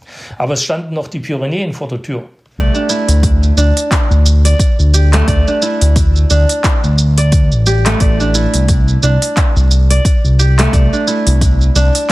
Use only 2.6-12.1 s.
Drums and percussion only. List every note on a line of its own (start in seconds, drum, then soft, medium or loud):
2.75 shaker soft
2.89 shaker medium
3.09 open hi-hat medium
3.09 shaker soft
3.23 kick loud
3.23 open hi-hat soft
3.23 shaker soft
3.43 shaker soft
3.58 shaker medium
3.77 open hi-hat medium
3.77 shaker soft
3.91 kick loud
3.91 clap medium
3.91 open hi-hat soft
3.91 shaker soft
4.11 shaker soft
4.26 shaker medium
4.45 open hi-hat soft
4.45 shaker soft
4.59 kick loud
4.59 open hi-hat soft
4.59 shaker soft
4.79 shaker soft
4.94 shaker medium
5.13 clap medium
5.13 open hi-hat medium
5.13 shaker soft
5.28 kick loud
5.28 open hi-hat soft
5.28 shaker soft
5.48 shaker soft
5.62 shaker medium
5.81 open hi-hat medium
5.81 shaker soft
5.96 kick loud
5.96 open hi-hat soft
5.96 shaker soft
6.16 shaker soft
6.30 shaker medium
6.49 open hi-hat medium
6.49 shaker soft
6.64 kick loud
6.64 clap medium
6.64 open hi-hat soft
6.64 shaker soft
6.84 shaker soft
6.98 shaker medium
7.18 open hi-hat medium
7.18 shaker soft
7.32 kick loud
7.32 open hi-hat soft
7.32 shaker soft
7.52 shaker soft
7.66 shaker medium
7.86 clap medium
7.86 open hi-hat medium
7.86 shaker soft
8.00 kick loud
8.00 open hi-hat soft
8.00 shaker soft
8.20 shaker soft
8.35 shaker medium
8.54 open hi-hat soft
8.54 shaker soft
8.68 kick loud
8.68 open hi-hat soft
8.68 shaker soft
8.88 shaker soft
9.03 shaker medium
9.22 open hi-hat medium
9.22 shaker soft
9.37 kick loud
9.37 clap medium
9.37 open hi-hat soft
9.37 shaker soft
9.57 shaker soft
9.71 shaker medium
9.91 open hi-hat medium
9.91 shaker soft
10.05 kick loud
10.05 open hi-hat soft
10.05 shaker soft
10.25 shaker soft
10.40 shaker medium
10.59 clap medium
10.59 open hi-hat medium
10.59 shaker soft
10.73 kick loud
10.73 open hi-hat soft
10.73 shaker soft
10.93 shaker soft
11.08 shaker medium
11.27 open hi-hat medium
11.27 shaker soft
11.41 kick loud
11.41 open hi-hat soft
11.41 shaker soft
11.61 shaker soft
11.76 shaker medium
11.95 open hi-hat medium
11.95 shaker soft